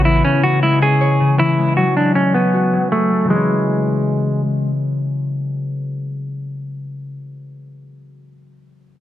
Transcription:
Already playing: A1 C#3 A3 B3
0.05 E3 E4
0.24 C#3 C#4
0.43 E3 F#4
0.63 G#3 E4
0.82 C#4 G#4
1.01 C#5
1.20 C#3
1.39 E3 E4
1.58 G#3
1.77 F#3 F#4
1.96 G#3 D4
2.15 A3 C#4
2.34 B3 C#4
2.54 F#4
2.73 F#3
2.92 A3 G#4
3.11 A3
3.24 C#3
3.28 E3 G#3
3.32 G#3 C#4

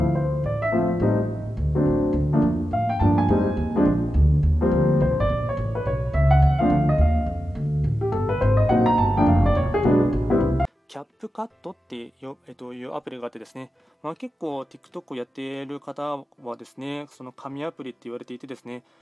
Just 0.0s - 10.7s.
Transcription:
Already playing: D2 F5
0.15 C5
0.44 A1 D5
0.62 E5
0.72 F3 A3 C4 F4
1.00 A1 G3 A3 C4 D#4
1.46 muted upright bass stroke
1.57 D2
1.75 F#3 A3 C4 D4
1.86 A1
2.13 D2
2.33 F3 A3 A#3 D4
2.42 F2
2.71 A2 F5
2.89 G5
2.99 G2 F3 A3 A#3 D4 A5
3.18 G#5
3.28 F2 G3 G#3 C4 D#4
3.57 D#2
3.76 F3 G#3 C4 D4
3.85 A#1
4.14 D2
4.43 D#2
4.61 F3 G3 A#3 C4
4.71 D2
5.00 C2 C5
5.11 A#1
5.20 G1 D5
5.29 A#1
5.49 C#5
5.57 A1
5.75 B4
5.86 B1 C#5
6.13 C#2 E5
6.31 F#5
6.42 E2
6.59 F3 A3 C4 D4 F5
6.70 D2
6.89 D#5
6.98 D#2 F5
7.26 F2
7.55 D2
7.84 A1
8.01 G4
8.12 G1 A4
8.29 B4
8.41 G#1 C5
8.57 D#5
8.69 A#1 F#3 A#3 C4 D#4 F#5
8.86 A#5
8.98 G1 A5
9.17 F3 A3 A#3 D4 G5
9.26 F1 F5
9.46 D5
9.55 E1 C#5
9.73 G#4, muted upright bass stroke
9.83 B1 F#3 G#3 B3 D4
10.13 A1
10.30 G3 B3 C4 E4
10.41 C2
10.60 F5

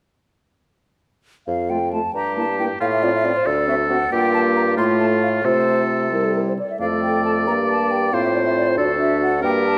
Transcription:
1.47 F2 F5
1.70 A3 F4 G5
1.93 A3 F4 A5
2.14 G2 G4 A#5
2.37 A#3 E4 A5
2.59 A#3 E4 G5
2.80 A2 F4 F5
2.92 E5
3.03 C4 F4 D5
3.15 E5
3.24 C4 F4 D5
3.37 C5
3.46 D2 A4 D5
3.68 C4 F#4 E5
3.89 C4 F#4 F#5
4.11 G2 A#3 F4 G4 G5
4.34 A5
4.56 A#5
4.77 A2 A3 F4 C6
5.00 A5
5.22 F5
5.44 C3 A3 F4 A4 C5
6.12 G3 E4 A#4
6.24 A4
6.35 A#4
6.48 C5
6.59 D5
6.70 E5
6.80 F2 A3 A4 D5 F5
7.02 G5
7.25 A5
7.47 G2 A#3 G4 A#5
7.69 A5
7.91 G5
8.13 A2 C4 F4 C5 F5
8.24 E5
8.34 D5
8.46 E5
8.57 D5
8.68 C5
8.78 D2 D4 F#4 A4 D5
9.00 E5
9.22 F#5
9.42 G2 A#3 G4 A#4 G5
9.66 A5

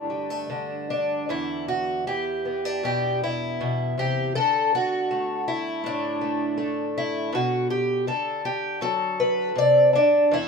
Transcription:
Already playing: G2 D3 D4
0.10 G3
0.30 A3
0.50 D3
0.90 D4
1.29 E2 E4
1.68 F#4
2.07 E3 G4
2.45 B3
2.65 D4
2.83 B2 G4
3.24 E4
3.60 B2
3.98 C3 G4
4.35 D3 A4
4.75 F#4
5.11 A3
5.48 E4
5.84 A2 D4
6.21 A3
6.57 A3
6.98 E4
7.33 B2 F#4
7.70 G4
8.07 D3 A4
8.45 G4
8.81 F#3 A4
9.20 B4
9.55 C3 D5
9.93 D3 D4
10.31 E2 E4

